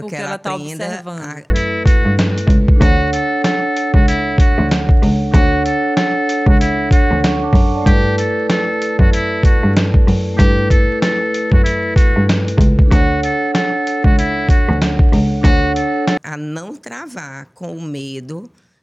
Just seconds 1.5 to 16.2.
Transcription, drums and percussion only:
1.56 closed hi-hat
1.86 kick, closed hi-hat
2.19 snare, closed hi-hat
2.38 closed hi-hat
2.48 kick, closed hi-hat
2.68 kick
2.81 kick, closed hi-hat
3.13 closed hi-hat
3.44 snare, closed hi-hat
3.77 closed hi-hat
3.94 kick
4.08 closed hi-hat
4.38 kick, closed hi-hat
4.71 snare, closed hi-hat
4.89 kick
5.03 open hi-hat
5.34 kick, closed hi-hat
5.66 closed hi-hat
5.97 snare, closed hi-hat
6.29 closed hi-hat
6.46 kick
6.61 closed hi-hat
6.91 kick, closed hi-hat
7.24 snare, closed hi-hat
7.53 kick, open hi-hat
7.86 kick, closed hi-hat
8.18 closed hi-hat
8.50 snare, closed hi-hat
8.82 closed hi-hat
8.99 kick
9.13 closed hi-hat
9.43 kick, closed hi-hat
9.77 snare, closed hi-hat
9.94 kick
10.08 open hi-hat
10.39 kick, closed hi-hat
10.70 kick, closed hi-hat
11.02 snare, closed hi-hat
11.34 closed hi-hat
11.52 kick
11.66 closed hi-hat
11.96 kick, closed hi-hat
12.29 snare, closed hi-hat
12.48 closed hi-hat
12.58 kick, closed hi-hat
12.79 kick
12.91 kick, closed hi-hat
13.23 closed hi-hat
13.55 snare, closed hi-hat
13.87 closed hi-hat
14.04 kick
14.19 closed hi-hat
14.49 kick, closed hi-hat
14.82 snare, closed hi-hat
14.99 kick
15.13 open hi-hat
15.44 kick, closed hi-hat
15.76 closed hi-hat
16.07 snare, closed hi-hat

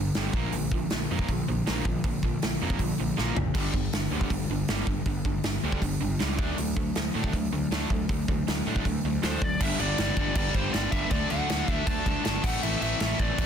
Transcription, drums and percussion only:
0.14 snare, open hi-hat
0.33 kick
0.52 open hi-hat
0.72 kick
0.90 snare, open hi-hat
1.19 kick
1.28 kick, open hi-hat
1.67 snare, open hi-hat
1.85 kick
2.04 kick, open hi-hat
2.23 kick
2.42 snare, open hi-hat
2.70 kick
2.79 kick, open hi-hat
3.18 snare
3.37 floor tom
3.55 kick, open hi-hat, crash
3.74 kick
3.93 snare, open hi-hat
4.21 kick
4.30 kick, open hi-hat
4.68 snare, open hi-hat
4.87 kick
5.05 kick, open hi-hat
5.25 kick
5.43 snare, open hi-hat
5.72 kick
5.82 kick, open hi-hat
6.20 snare, open hi-hat
6.39 kick
6.58 open hi-hat
6.77 kick
6.95 snare, open hi-hat
7.24 kick
7.33 kick, open hi-hat
7.72 snare, open hi-hat
7.90 kick
8.09 kick, open hi-hat
8.28 kick
8.48 snare, open hi-hat
8.76 kick
8.85 kick, open hi-hat
9.23 snare, open hi-hat
9.42 kick
9.61 kick, crash
9.80 crash
9.98 snare, crash
10.17 kick, crash
10.35 kick, crash
10.54 kick, crash
10.74 snare, crash
10.92 kick, crash
11.11 kick, crash
11.30 crash
11.50 snare, crash
11.68 kick, crash
11.87 kick, crash
12.06 kick, crash
12.25 snare, crash
12.44 kick, crash
12.63 crash
12.82 crash
13.00 snare, crash
13.19 kick, crash
13.38 kick, crash

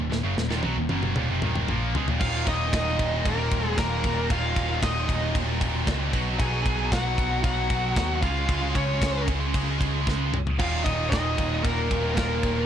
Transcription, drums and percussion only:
0.12 snare
0.38 snare
0.51 snare
0.63 high tom
0.89 high tom
1.03 mid tom
1.16 mid tom
1.42 mid tom
1.55 mid tom
1.68 mid tom
1.95 floor tom
2.08 floor tom
2.21 kick, crash
2.47 kick, ride
2.73 kick, snare, ride
2.99 kick, ride
3.25 kick, ride
3.51 kick, ride
3.78 kick, snare, ride
4.04 kick, ride
4.30 kick, ride
4.56 kick, ride
4.83 kick, snare, ride
5.09 kick, ride
5.35 kick, ride
5.61 kick, ride
5.87 kick, snare, ride
6.13 kick, ride
6.40 kick, ride
6.66 kick, ride
6.92 kick, snare, ride
7.18 kick, ride
7.44 kick, ride
7.70 kick, ride
7.96 kick, snare, ride
8.23 kick, ride
8.49 kick, ride
8.75 kick, ride
9.02 kick, snare, ride
9.28 kick, ride
9.54 kick, ride
9.81 kick, ride
10.07 kick, snare
10.34 mid tom
10.47 floor tom
10.60 kick, crash, ride
10.86 kick, ride
11.12 kick, snare, ride
11.38 kick, ride
11.65 kick, ride
11.91 kick, ride
12.17 kick, snare, ride
12.43 kick, ride

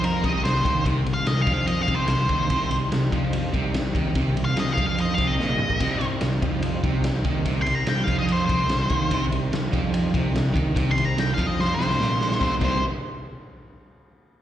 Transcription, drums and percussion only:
0.04 ride
0.24 kick, ride
0.45 snare, ride
0.65 kick, ride
0.86 kick, ride
1.06 ride
1.26 snare, ride
1.47 kick, snare, ride
1.67 ride
1.88 kick, ride
2.07 snare, ride
2.29 kick, ride
2.50 kick, ride
2.71 ride
2.92 snare, ride
3.12 kick, ride
3.33 ride
3.54 kick, ride
3.74 snare, ride
3.95 kick, ride
4.15 kick, ride
4.37 ride
4.57 snare, ride
4.78 kick, ride
4.98 ride
5.18 kick, ride
5.40 snare
5.49 mid tom
5.59 mid tom
5.70 kick
5.80 kick, ride, crash
6.01 ride
6.21 snare, ride
6.42 kick, ride
6.62 ride
6.84 kick, ride
7.04 snare, ride
7.24 kick, ride
7.45 kick, ride
7.66 ride
7.87 snare, ride
8.08 kick, snare, ride
8.28 ride
8.49 kick, ride
8.69 snare, ride
8.90 kick, ride
9.11 kick, ride
9.32 ride
9.53 snare, ride
9.73 kick, snare, ride
9.94 ride
10.14 kick, ride
10.35 snare, ride
10.56 kick, ride
10.76 kick, ride
10.98 ride
11.18 snare, ride
11.38 kick, ride
11.60 snare
11.80 snare
11.91 snare
12.01 snare
12.21 snare
12.32 snare
12.41 kick, snare
12.61 kick, crash

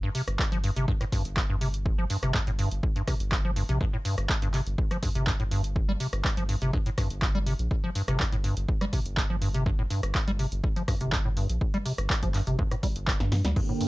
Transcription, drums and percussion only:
0.15 open hi-hat
0.28 cross-stick, closed hi-hat
0.39 kick, clap
0.52 closed hi-hat
0.64 open hi-hat
0.76 closed hi-hat
0.88 kick
1.01 cross-stick, closed hi-hat
1.12 kick, open hi-hat
1.25 closed hi-hat
1.37 kick, clap
1.61 open hi-hat
1.74 closed hi-hat
1.86 kick
2.10 open hi-hat
2.23 cross-stick, closed hi-hat
2.34 kick, clap
2.47 closed hi-hat
2.59 open hi-hat
2.71 closed hi-hat
2.83 kick
2.96 closed hi-hat
3.08 kick, cross-stick, open hi-hat
3.20 closed hi-hat
3.32 kick, clap
3.56 open hi-hat
3.69 closed hi-hat
3.81 kick
4.05 open hi-hat
4.18 cross-stick, closed hi-hat
4.29 kick, clap
4.42 closed hi-hat
4.54 clap, open hi-hat
4.67 closed hi-hat
4.78 kick
4.91 cross-stick, closed hi-hat
5.03 kick, open hi-hat
5.15 closed hi-hat
5.27 kick, clap
5.40 closed hi-hat
5.51 open hi-hat
5.64 closed hi-hat
5.76 kick
6.00 open hi-hat
6.13 cross-stick, closed hi-hat
6.25 kick, clap
6.37 closed hi-hat
6.49 open hi-hat
6.62 closed hi-hat
6.73 kick
6.86 closed hi-hat
6.98 kick, cross-stick, open hi-hat
7.10 closed hi-hat
7.22 kick, clap
7.47 open hi-hat
7.59 closed hi-hat
7.71 kick
7.95 open hi-hat
8.08 cross-stick, closed hi-hat
8.20 kick, clap
8.32 closed hi-hat
8.44 open hi-hat
8.57 closed hi-hat
8.69 kick
8.81 cross-stick, closed hi-hat
8.93 kick, open hi-hat
9.06 closed hi-hat
9.17 kick, clap
9.42 open hi-hat
9.54 closed hi-hat
9.66 kick
9.90 open hi-hat
10.03 cross-stick, closed hi-hat
10.15 kick, clap
10.28 closed hi-hat
10.39 open hi-hat
10.52 closed hi-hat
10.64 kick
10.76 closed hi-hat
10.88 kick, cross-stick, open hi-hat
11.01 closed hi-hat
11.12 kick, clap
11.37 open hi-hat
11.50 closed hi-hat
11.61 kick
11.74 closed hi-hat
11.86 open hi-hat
11.98 cross-stick, closed hi-hat
12.10 kick, clap
12.23 kick, closed hi-hat
12.34 clap, open hi-hat
12.47 closed hi-hat
12.59 kick
12.71 cross-stick, closed hi-hat
12.83 kick, open hi-hat
12.96 closed hi-hat
13.08 kick, clap
13.20 snare, closed hi-hat
13.32 snare, open hi-hat
13.45 snare, closed hi-hat
13.56 kick, crash
13.81 open hi-hat

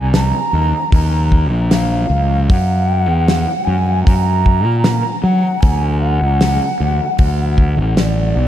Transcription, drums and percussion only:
0.14 snare, open hi-hat
0.92 kick, open hi-hat
1.32 kick
1.71 snare, open hi-hat
2.50 kick, open hi-hat
3.28 snare, open hi-hat
4.07 kick, open hi-hat
4.46 kick
4.84 snare, open hi-hat
5.62 kick, open hi-hat
6.41 snare, open hi-hat
7.19 kick, open hi-hat
7.58 kick
7.97 snare, open hi-hat

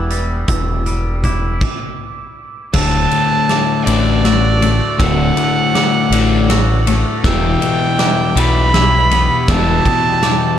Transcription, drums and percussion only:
0.10 closed hi-hat
0.48 kick, closed hi-hat
0.86 closed hi-hat
1.24 kick, closed hi-hat
1.61 kick, crash
2.73 kick, snare, crash
3.11 ride
3.49 snare, ride
3.87 ride
4.25 snare, ride
4.62 ride
5.00 kick, snare, ride
5.37 ride
5.75 snare, ride
6.12 ride
6.50 snare, ride
6.87 ride
7.24 kick, snare, ride
7.62 ride
7.99 snare, ride
8.37 ride
8.74 snare, ride
9.11 ride
9.48 kick, snare, ride
9.85 kick, ride
10.23 snare, ride

